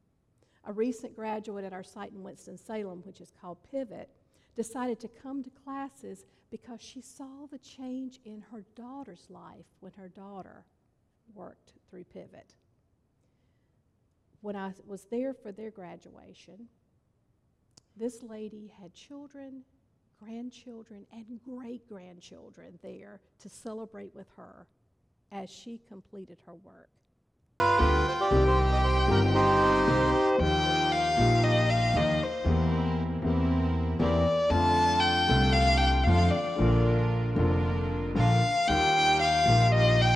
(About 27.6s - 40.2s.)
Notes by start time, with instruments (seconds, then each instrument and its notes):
Already playing: bandoneon F4 B4, violin F5
27.78 grand piano D2 D3 G3 B3 F4, upright bass D2, string section B3 F4 G4, bandoneon B4, violin G5
28.08 bandoneon C5
28.21 bandoneon G4 D5
28.30 upright bass C2, grand piano C2 C3 D#3 G3 C4 G4, string section C4 D#4 G4, violin G5
28.47 bandoneon C5
28.72 bandoneon D#5
28.84 bandoneon C5
29.07 upright bass G1, grand piano G1 G2 D#3 G3 C4 G4, string section C4 D#4 G4, bandoneon A#4
29.34 bandoneon D#4 G4 C5
29.86 grand piano C2 C3 D#3 G3 C4 G4, upright bass C2, string section C4 D#4 G4, violin C5
30.38 upright bass D#2, grand piano D#2 D#3 F3 A#3 D#4, string section D#4 F4 G4, violin G5
30.42 grand piano G4
30.92 violin F5
31.17 upright bass A#1, grand piano A#1 A#2 F3 A#3 D#4 G4, string section D#4 F4 G4
31.44 violin D#5
31.70 violin F5
31.94 upright bass D#2, grand piano D#2 D#3 F3 A#3 D#4 G4, string section D#4 F4 G4, violin D#5
32.23 violin C5
32.44 upright bass E2, grand piano E2 E3 A#3 C4, string section C4 E4 A#4
32.49 grand piano G4
33.22 upright bass E2, grand piano E2 E3 A#3 C4 G4, string section C4 E4 A#4
33.99 grand piano E2 E3 A#3 C4 G4, upright bass E2, string section C4 E4 A#4, violin D5
34.50 upright bass F2, grand piano F2 D3 F3 A3 C4, string section D4 F4 A4, violin A5
34.54 grand piano F4
35.00 violin G5
35.28 upright bass C2, grand piano C2 C3 D3 A3 C4, string section D4 F4 A4
35.32 grand piano F4
35.52 violin F5
35.78 violin G5
36.04 upright bass F2, grand piano F2 D3 F3 A3, string section D4 F4 A4, violin F5
36.08 grand piano C4 F4
36.30 violin D5
36.56 grand piano A#1 A#2 D3 F3 A#3, upright bass A#1, string section D4 F4 A#4
36.61 grand piano F4
37.35 upright bass F1, grand piano F1 F2 D3 F3 A#3 F4, string section D4 F4 A#4
38.14 grand piano A#1 A#2 D3 F3 A#3 F4, upright bass A#1, string section D4 F4 A#4, violin F5
38.67 upright bass D#2, grand piano D#2 D#3 G3 A#3 F4, string section D#4 F4 G4, violin G5
39.21 violin F5
39.46 upright bass A#1, grand piano A#1 A#2 D#3 G3 A#3, string section D#4 F4 G4
39.51 grand piano F4
39.72 violin D#5
40.01 violin G5